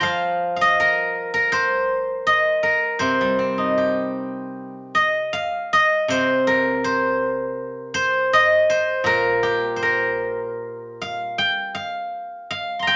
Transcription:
0.00 2.26 F3 soft
0.00 0.29 D#5 medium
0.00 0.56 F5 medium
0.00 1.53 G5 soft
0.00 1.35 A#5 soft
0.00 1.22 C6 soft
0.56 2.23 F5 soft
0.61 2.26 D#5 medium
0.80 1.33 A#4 medium
1.34 2.63 A#4 medium
1.52 2.99 C5 medium
2.27 4.05 D#5 medium
2.63 4.75 A#4 medium
2.99 5.31 C3 soft
2.99 4.97 C5 medium
3.21 4.73 G3 soft
3.39 4.92 C4 soft
3.58 5.12 D#4 soft
3.78 5.32 G4 soft
4.95 5.73 D#5 medium
5.33 6.99 F5 medium
5.73 7.52 D#5 medium
6.08 8.30 C3 medium
6.08 6.84 C5 medium
6.47 8.60 A#4 medium
6.84 7.94 C5 medium
7.94 8.69 C5 medium
8.33 10.12 D#5 medium
8.70 9.76 C5 medium
9.04 11.35 A#2 medium
9.04 9.82 A#4 medium
9.43 11.78 G4 medium
9.76 11.74 C5 soft
9.83 11.95 A#4 medium
11.02 11.74 F5 medium
11.38 12.87 G5 medium
11.75 12.50 F5 medium
12.51 12.96 F5 medium
12.79 12.96 A#5 soft
12.79 12.96 C6 soft
12.87 12.96 G5 medium

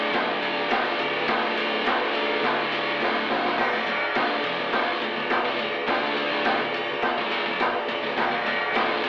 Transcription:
0.00 0.11 D2 medium
0.00 0.11 A2 loud
0.00 0.11 D3 loud
0.00 3.24 F4 medium
0.00 3.25 A4 medium
0.00 3.26 D5 medium
0.00 tambourine soft
0.12 0.68 D2 loud
0.12 0.69 A2 loud
0.12 0.69 D3 loud
0.12 kick loud
0.12 snare loud
0.12 ride loud
0.27 tambourine soft
0.42 ride medium
0.69 0.97 D2 medium
0.69 0.98 A2 medium
0.69 0.98 D3 loud
0.69 snare loud
0.69 ride loud
0.69 tambourine medium
0.84 tambourine medium
0.98 1.24 D2 medium
0.98 1.25 A2 medium
0.98 1.26 D3 medium
0.98 ride medium
1.25 1.83 D2 loud
1.25 1.84 A2 loud
1.25 1.84 D3 loud
1.25 kick loud
1.25 snare loud
1.25 ride loud
1.57 ride medium
1.57 tambourine medium
1.84 2.11 D2 medium
1.84 2.12 A2 medium
1.84 2.12 D3 loud
1.84 snare loud
1.84 ride loud
1.84 tambourine medium
2.12 2.42 D2 medium
2.12 2.42 A2 medium
2.12 2.43 D3 loud
2.12 ride medium
2.12 tambourine medium
2.43 2.98 D2 medium
2.43 2.98 A2 loud
2.43 2.99 D3 loud
2.43 kick loud
2.43 snare loud
2.43 ride loud
2.72 ride medium
2.72 tambourine medium
3.00 3.27 D2 loud
3.00 3.27 A2 loud
3.00 3.28 D3 loud
3.00 snare medium
3.00 tambourine medium
3.15 tambourine medium
3.29 3.56 G2 loud
3.29 3.56 D3 loud
3.29 3.56 G3 loud
3.29 snare medium
3.44 snare loud
3.44 tambourine soft
3.57 3.71 D2 medium
3.57 3.71 A2 medium
3.57 8.13 F4 medium
3.57 8.13 A4 medium
3.57 8.14 D5 medium
3.57 kick loud
3.57 snare loud
3.57 crash loud
3.72 3.85 D2 medium
3.72 3.86 A2 medium
3.86 4.10 D2 medium
3.86 4.10 A2 medium
3.86 ride medium
4.15 4.43 D2 medium
4.15 4.43 A2 loud
4.15 4.44 D3 loud
4.15 snare loud
4.15 ride medium
4.43 4.57 F2 medium
4.43 4.57 C3 loud
4.43 ride medium
4.60 4.71 D2 medium
4.60 4.72 A2 medium
4.73 5.00 D2 medium
4.73 5.01 A2 loud
4.73 5.01 D3 loud
4.73 kick loud
4.73 snare loud
4.73 ride medium
5.01 5.15 D2 medium
5.01 5.16 A2 medium
5.01 ride medium
5.16 5.39 D2 medium
5.16 5.39 A2 medium
5.30 snare loud
5.30 ride loud
5.44 5.58 F2 loud
5.44 5.58 C3 loud
5.58 5.72 D2 medium
5.58 5.73 A2 medium
5.58 ride medium
5.73 muted distorted electric guitar stroke medium
5.87 6.29 D3 medium
5.87 6.30 A3 medium
5.87 6.30 D4 medium
5.87 kick loud
5.87 snare loud
5.87 ride loud
6.17 ride medium
6.31 6.59 D2 medium
6.31 6.59 A2 loud
6.31 6.59 D3 loud
6.45 snare loud
6.45 ride loud
6.60 6.83 D2 medium
6.60 6.83 A2 medium
6.74 ride medium
6.89 muted distorted electric guitar stroke medium
7.02 kick loud
7.02 snare loud
7.02 ride loud
7.17 7.45 G#2 medium
7.17 7.45 D#3 medium
7.17 7.46 G#3 loud
7.31 ride medium
7.46 7.69 D2 medium
7.46 7.69 A2 medium
7.59 snare loud
7.59 ride loud
7.88 8.01 D2 medium
7.88 8.02 A2 medium
7.88 ride medium
8.02 8.15 D2 medium
8.02 8.16 A2 medium
8.15 8.29 D2 medium
8.15 8.30 A2 medium
8.15 9.08 F4 medium
8.15 9.08 A4 medium
8.15 9.08 D5 medium
8.15 kick loud
8.15 snare loud
8.15 crash loud
8.15 tambourine medium
8.30 8.44 D2 medium
8.30 8.45 A2 medium
8.46 8.69 D2 medium
8.46 8.69 A2 medium
8.46 ride medium
8.73 9.02 D2 medium
8.73 9.03 A2 medium
8.73 9.03 D3 medium
8.73 snare loud
8.73 ride medium
8.73 tambourine loud
9.03 9.08 F2 loud
9.03 9.08 C3 loud
9.03 ride medium
9.03 tambourine medium

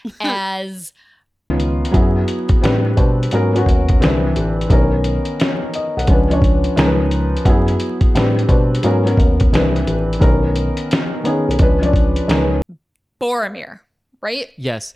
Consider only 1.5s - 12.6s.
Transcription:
1.50 1.83 C#2 loud
1.50 1.84 D#3 medium
1.50 1.85 B3 medium
1.50 1.86 C#4 medium
1.50 1.86 F4 loud
1.60 closed hi-hat medium
1.85 closed hi-hat soft
1.91 2.23 F#2 loud
1.91 2.62 F#3 medium
1.91 2.62 B3 medium
1.91 2.63 E4 medium
1.91 2.63 G#4 medium
1.91 kick loud
1.91 closed hi-hat medium
2.28 closed hi-hat medium
2.49 kick medium
2.49 closed hi-hat soft
2.61 2.92 A2 loud
2.61 2.92 G3 medium
2.61 2.92 C4 medium
2.61 2.93 D4 medium
2.61 2.94 B4 loud
2.61 closed hi-hat medium
2.65 snare loud
2.96 3.26 B2 medium
2.96 3.31 G3 medium
2.96 3.32 D4 medium
2.96 3.33 B4 medium
2.96 3.32 C5 medium
2.96 kick medium
2.96 closed hi-hat medium
3.23 closed hi-hat soft
3.31 3.61 G#2 medium
3.31 3.50 F#3 medium
3.31 3.51 B3 medium
3.31 3.51 C#4 medium
3.31 3.52 A#4 loud
3.31 closed hi-hat medium
3.53 4.00 F#3 medium
3.53 4.01 B3 medium
3.53 4.01 C#4 medium
3.53 4.02 F#4 medium
3.53 closed hi-hat soft
3.66 3.95 D#2 medium
3.66 kick medium
3.66 closed hi-hat medium
3.89 kick medium
3.89 closed hi-hat soft
4.00 4.30 C2 medium
4.00 4.09 D3 medium
4.00 4.61 C4 medium
4.00 4.61 D4 medium
4.00 4.62 B4 medium
4.00 snare loud
4.00 closed hi-hat medium
4.06 4.63 E3 medium
4.36 4.65 A1 medium
4.36 closed hi-hat medium
4.61 closed hi-hat soft
4.69 5.18 B1 loud
4.69 5.58 D#3 medium
4.69 5.58 B3 medium
4.69 5.59 C#4 medium
4.69 5.59 A#4 medium
4.69 kick loud
4.69 closed hi-hat medium
5.04 closed hi-hat medium
5.25 closed hi-hat soft
5.40 5.73 C#5 medium
5.40 snare loud
5.40 closed hi-hat medium
5.74 5.96 D#5 medium
5.74 closed hi-hat medium
5.97 6.06 B1 medium
5.97 6.29 F#5 medium
5.97 closed hi-hat soft
6.07 6.65 C#2 loud
6.07 6.27 F3 medium
6.07 6.27 C#4 medium
6.07 6.28 D4 medium
6.07 kick medium
6.07 closed hi-hat medium
6.12 6.28 B4 medium
6.30 6.75 F3 medium
6.30 6.76 C#4 medium
6.30 6.78 D4 medium
6.30 6.78 C#5 medium
6.30 closed hi-hat soft
6.42 kick medium
6.42 closed hi-hat medium
6.64 closed hi-hat soft
6.76 7.34 C#2 loud
6.76 7.36 F3 medium
6.76 7.37 C#4 medium
6.76 7.37 D#4 medium
6.76 6.87 A#4 medium
6.76 snare loud
6.76 closed hi-hat medium
6.86 7.41 B4 loud
7.11 closed hi-hat medium
7.37 closed hi-hat soft
7.45 7.74 F#2 loud
7.45 8.15 F#3 medium
7.45 8.15 B3 medium
7.45 8.16 E4 medium
7.45 kick loud
7.45 closed hi-hat medium
7.50 8.17 G#4 medium
7.68 closed hi-hat soft
7.80 closed hi-hat medium
8.01 kick medium
8.01 closed hi-hat soft
8.15 8.43 A2 medium
8.15 8.45 G3 medium
8.15 8.45 C4 medium
8.15 8.46 D4 medium
8.15 8.47 B4 medium
8.15 snare medium
8.15 closed hi-hat medium
8.39 closed hi-hat soft
8.47 8.78 B2 medium
8.47 8.83 G3 medium
8.47 8.84 D4 medium
8.47 8.84 B4 medium
8.47 8.83 C5 medium
8.47 kick medium
8.47 closed hi-hat medium
8.75 closed hi-hat soft
8.83 9.13 G#2 medium
8.83 9.02 F#3 medium
8.83 9.02 B3 medium
8.83 9.03 C#4 medium
8.83 9.03 A#4 medium
8.83 closed hi-hat medium
9.04 9.52 F#3 medium
9.04 9.52 B3 medium
9.04 9.53 C#4 medium
9.04 9.53 A#4 medium
9.04 closed hi-hat soft
9.17 9.46 D#2 medium
9.17 kick medium
9.17 closed hi-hat medium
9.40 kick medium
9.40 closed hi-hat soft
9.52 9.82 C2 loud
9.52 9.61 D#3 medium
9.52 10.13 C4 medium
9.52 10.13 D4 medium
9.52 10.14 B4 loud
9.52 snare loud
9.52 closed hi-hat medium
9.59 10.16 E3 medium
9.76 closed hi-hat soft
9.87 10.16 A1 medium
9.87 closed hi-hat medium
10.13 closed hi-hat soft
10.19 10.69 B1 loud
10.19 11.09 D#3 medium
10.19 11.09 B3 medium
10.19 11.10 C#4 medium
10.19 11.10 A#4 loud
10.19 kick loud
10.19 closed hi-hat medium
10.56 closed hi-hat medium
10.77 closed hi-hat soft
10.91 snare loud
10.91 closed hi-hat medium
11.23 11.59 D#3 medium
11.23 11.59 B3 medium
11.23 11.59 C#4 medium
11.23 11.60 G#4 medium
11.23 closed hi-hat medium
11.48 11.58 B1 medium
11.48 closed hi-hat soft
11.59 12.17 C#2 medium
11.59 11.78 F3 medium
11.59 11.78 C#4 medium
11.59 11.79 D4 medium
11.59 kick medium
11.59 closed hi-hat medium
11.63 11.79 B4 medium
11.82 12.26 F3 medium
11.82 12.27 C#4 medium
11.82 12.29 D4 medium
11.82 12.30 D5 medium
11.82 closed hi-hat soft
11.93 kick medium
11.93 closed hi-hat medium
12.16 closed hi-hat soft
12.27 12.62 C#2 loud
12.27 12.62 F3 medium
12.27 12.62 C#4 medium
12.27 12.62 D#4 medium
12.27 12.38 A#4 medium
12.27 snare loud
12.27 closed hi-hat medium
12.37 12.62 B4 medium

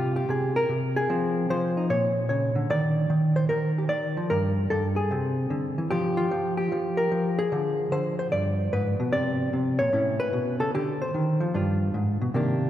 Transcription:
0.00 0.27 C3 medium
0.00 0.29 F4 medium
0.00 0.15 G4 medium
0.16 0.55 G4 medium
0.29 0.68 C3 medium
0.29 0.56 G#4 medium
0.56 1.09 A#4 medium
0.69 1.07 C3 medium
0.96 1.76 G#4 medium
1.10 1.49 F3 medium
1.10 1.88 C4 soft
1.50 1.90 F3 medium
1.50 1.90 C5 medium
1.77 1.88 D#4 soft
1.90 2.68 A#2 medium
1.90 2.28 C#5 medium
2.29 2.55 C#3 medium
2.29 2.69 C#5 medium
2.55 2.69 D3 medium
2.70 3.09 D#3 medium
2.70 3.77 D5 medium
3.10 3.49 D#3 medium
3.36 3.44 C5 medium
3.49 3.88 D#3 medium
3.49 4.29 A#4 medium
3.78 3.89 G4 soft
3.89 4.16 D#3 soft
3.89 4.29 D5 medium
4.17 4.30 F3 medium
4.30 4.70 G2 medium
4.30 4.70 A#4 medium
4.70 5.11 G2 medium
4.70 4.86 A4 medium
4.96 5.90 G#4 medium
5.11 5.50 C3 medium
5.11 5.91 C4 soft
5.50 5.77 D3 medium
5.78 5.91 E3 soft
5.91 6.31 F3 medium
5.91 6.56 G4 medium
6.17 6.97 F4 medium
6.31 6.72 F3 medium
6.57 7.38 G4 medium
6.72 7.11 F3 medium
6.97 7.51 A#4 medium
7.12 7.52 F3 medium
7.39 8.32 G#4 medium
7.52 7.91 D3 medium
7.52 9.93 F3 soft
7.92 8.30 D3 medium
7.92 8.18 C5 medium
8.19 8.27 C5 medium
8.32 8.72 G2 medium
8.32 9.11 D5 medium
8.73 8.99 G#2 medium
8.73 9.12 B4 medium
9.00 9.13 B2 medium
9.12 9.52 C3 medium
9.12 9.78 D5 medium
9.53 9.79 C3 medium
9.79 9.92 A#2 medium
9.79 10.19 C#5 medium
9.93 10.33 A2 medium
9.93 10.72 C#4 soft
9.93 10.72 E4 soft
10.20 10.60 B4 medium
10.33 10.59 B2 medium
10.60 10.73 C#3 medium
10.60 10.73 A4 medium
10.74 11.14 D3 medium
10.74 10.90 G4 medium
11.02 11.54 C5 medium
11.14 11.40 D#3 medium
11.40 11.54 F3 medium
11.54 11.94 G2 medium
11.54 12.33 D4 soft
11.54 12.33 F4 soft
11.94 12.21 G#2 medium
12.21 12.34 B2 medium
12.34 12.69 C3 medium
12.34 12.69 D#3 soft
12.34 12.69 A#3 medium
12.34 12.69 D4 medium
12.34 12.69 G4 soft

